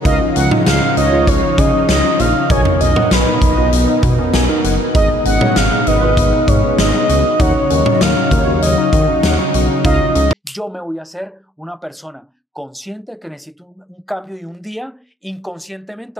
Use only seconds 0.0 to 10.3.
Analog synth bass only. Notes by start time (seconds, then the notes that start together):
0.05 C#2
0.36 C#2
0.66 C#2
0.97 C#2
1.12 C#2
1.27 C#2
1.58 C#3
1.89 C#2
2.19 A#1
2.50 B1
2.81 B1
3.11 B1
3.42 B1
3.57 B1
3.73 B1
4.03 B2
4.34 B1
4.64 F#1
4.95 G#1
5.26 G#1
5.56 G#1
5.87 G#1
6.02 G#1
6.17 G#1
6.48 G#2
6.79 G#1
7.09 C#2
7.40 D#2
7.70 D#2
8.01 D#2
8.31 D#2
8.47 D#2
8.62 D#2
8.93 D#3
9.23 D#2
9.54 B1
9.85 C#2
10.15 C#2